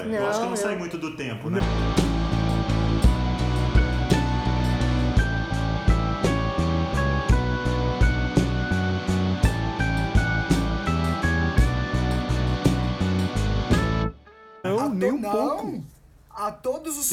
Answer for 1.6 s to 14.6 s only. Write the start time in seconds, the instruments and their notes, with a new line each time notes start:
Already playing: glockenspiel C#6
1.60 picked electric bass A1, overdriven electric guitar A2 E3 G3 C#4 G4, ride, tambourine
1.79 tambourine
1.96 picked electric bass A1, overdriven electric guitar A2 E3 G3 C#4 G4, snare, ride, tambourine
2.31 picked electric bass A1, overdriven electric guitar A2 E3 G3 C#4 G4, ride, tambourine
2.49 tambourine
2.66 picked electric bass A1, overdriven electric guitar A2 E3 G3 C#4 G4, ride
3.02 picked electric bass B1, overdriven electric guitar B2 F#3 B3 D4 F#4, glockenspiel B5, kick, ride, tambourine
3.38 picked electric bass B1, overdriven electric guitar B2 F#3 B3 D4 F#4, ride, tambourine
3.56 tambourine
3.73 picked electric bass B1, overdriven electric guitar B2 F#3 B3 D4 F#4, kick, ride
3.78 clean electric guitar F#5
3.92 tambourine
4.09 picked electric bass B1, overdriven electric guitar B2 F#3 B3 D4 F#4, snare, ride, tambourine
4.14 clean electric guitar A5
4.45 picked electric bass B1, overdriven electric guitar B2 F#3 B3 D4 F#4, ride
4.64 tambourine
4.80 picked electric bass B1, overdriven electric guitar B2 F#3 B3 D4 F#4, ride
4.99 tambourine
5.16 picked electric bass A1, overdriven electric guitar A2 E3 G3 C#4 G4, clean electric guitar G5, kick, closed hi-hat
5.51 picked electric bass A1, overdriven electric guitar G3 C#4 G4, closed hi-hat
5.86 picked electric bass A1, overdriven electric guitar E3 G3 C#4 G4, kick, closed hi-hat
5.90 clean electric guitar E5
6.21 picked electric bass A1, overdriven electric guitar G3 C#4 G4, snare, closed hi-hat
6.26 clean electric guitar C#5
6.57 picked electric bass E2, overdriven electric guitar E3 G3 C#4 G4, closed hi-hat
6.93 picked electric bass C#2, overdriven electric guitar C#4 G4, closed hi-hat
6.97 overdriven electric guitar G3, clean electric guitar C#5
7.28 picked electric bass B1, overdriven electric guitar B2 F#3 B3 D4 F#4, kick, closed hi-hat
7.32 clean electric guitar B4
7.64 picked electric bass B1, overdriven electric guitar B3 D4 F#4, closed hi-hat
7.99 picked electric bass B1, overdriven electric guitar F#3 B3 D4 F#4, clean electric guitar F#5, kick, closed hi-hat
8.35 picked electric bass B1, overdriven electric guitar B3 D4 F#4, snare, closed hi-hat
8.71 picked electric bass F#2, overdriven electric guitar F#3 B3 D4 F#4, closed hi-hat
9.06 picked electric bass F#2, overdriven electric guitar B3 D4 F#4, closed hi-hat
9.40 picked electric bass A1, overdriven electric guitar A2 E3 G3 C#4 G4, kick, closed hi-hat, tambourine
9.45 clean electric guitar A5
9.77 picked electric bass A1, overdriven electric guitar G3 C#4 G4, clean electric guitar G5, closed hi-hat
9.97 tambourine
10.13 picked electric bass A1, overdriven electric guitar E3 G3 C#4 G4, kick, closed hi-hat, tambourine
10.17 clean electric guitar F#5
10.49 picked electric bass A1, overdriven electric guitar G3 C#4 G4, snare, closed hi-hat, tambourine
10.85 picked electric bass E2, overdriven electric guitar E3 G3 C#4 G4, clean electric guitar E5, closed hi-hat
11.04 tambourine
11.20 picked electric bass E2, overdriven electric guitar G3 C#4 G4, clean electric guitar C#5, closed hi-hat
11.55 picked electric bass B1, overdriven electric guitar B2 F#3 B3 D4 F#4, clean electric guitar D5, kick, closed hi-hat, tambourine
11.92 picked electric bass B1, overdriven electric guitar B3 D4 F#4, closed hi-hat
12.11 tambourine
12.27 picked electric bass B1, overdriven electric guitar F#3 B3 D4 F#4, closed hi-hat
12.47 tambourine
12.62 picked electric bass B1, overdriven electric guitar B3 D4 F#4, snare, closed hi-hat, tambourine
12.83 tambourine
12.97 picked electric bass F#2, overdriven electric guitar F#3 B3 D4 F#4, closed hi-hat
13.01 tambourine
13.19 tambourine
13.33 picked electric bass G#1, overdriven electric guitar B3 D4 F#4, closed hi-hat, tambourine
13.70 picked electric bass A1, overdriven electric guitar A2 E3 G3 C#4 E4, clean electric guitar A4, snare, floor tom, tambourine, crash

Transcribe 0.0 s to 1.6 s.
Ah, eu acho que eu não não, saí eu- muito do tempo, né?